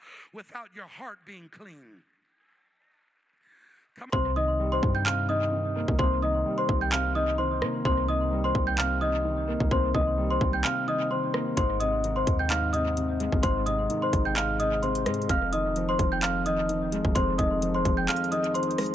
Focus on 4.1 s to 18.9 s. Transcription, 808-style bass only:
\new Staff \with { instrumentName = "808-style bass" } { \clef bass \time 4/4 \key c \minor \tempo 4 = 129 c,4. g,2~ g,16 c,16 | c,4 r8 c,2 c8 | c,4. c,2~ c,16 c,16 | c,8 c,4 c,8 r2 |
aes,,4. ees,2~ ees,16 aes,,16 | aes,,4 r8 aes,,2 aes,8 | f,,4. f,,2~ f,,16 f,,16 | f,,8 f,,4 f,,8 r2 | }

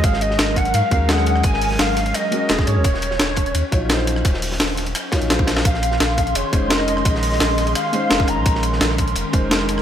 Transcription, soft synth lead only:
\new Staff \with { instrumentName = "Soft synth lead" } { \time 4/4 \key bes \minor \tempo 4 = 171 f''8 ees''4 ges''8 f''4 ges''4 | aes''4 f''4 ees''4. des''8~ | des''2.~ des''8 r8 | r1 |
f''2 des''4 ees''4 | ees''2 f''4. bes''8~ | bes''8 r2. r8 | }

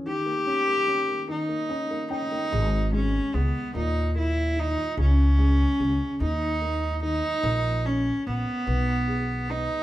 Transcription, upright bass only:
\new Staff \with { instrumentName = "Upright bass" } { \clef bass \time 6/8 \key gis \minor \tempo 4. = 49 r2. | gis,,4 cis,16 r16 dis,4. | cis,4 cis,16 r16 dis,4. | ais,,4 ais,,16 r16 b,,4. | }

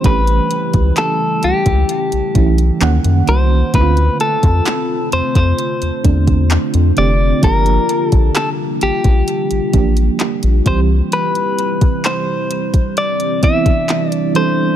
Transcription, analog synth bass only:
\new Staff \with { instrumentName = "Analog synth bass" } { \clef bass \time 4/4 \key c \major \tempo 4 = 65 a,,8 r16 cis,16 r8 cis,16 cis,16 r16 b,,16 b,,8 ees,16 ges,16 c,8 | d,8 r16 f,16 r8 f,16 f,16 r16 e,16 e,8. f,16 f,,8 | g,,8 r16 bes,,16 r8 bes,,16 bes,,16 r16 a,,16 a,,8 r16 bes,,16 c,8 | r1 | }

